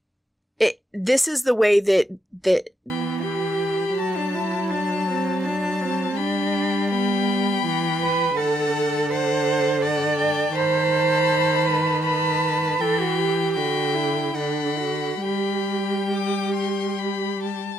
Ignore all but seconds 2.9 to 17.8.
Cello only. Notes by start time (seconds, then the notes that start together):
Already playing: B3
3.21 G4
3.98 F#4
4.17 D4
4.35 E4
4.70 D4
5.08 C4
5.44 D4
5.82 C4
6.18 D4
6.91 B3
8.01 B4
8.37 A4
9.10 C5
9.82 D5
10.55 C5
11.66 B4
12.05 B4
12.81 A4
13.00 F#4
13.18 G4
13.56 F#4
13.95 E4
14.36 D4
14.79 F#4
15.22 G4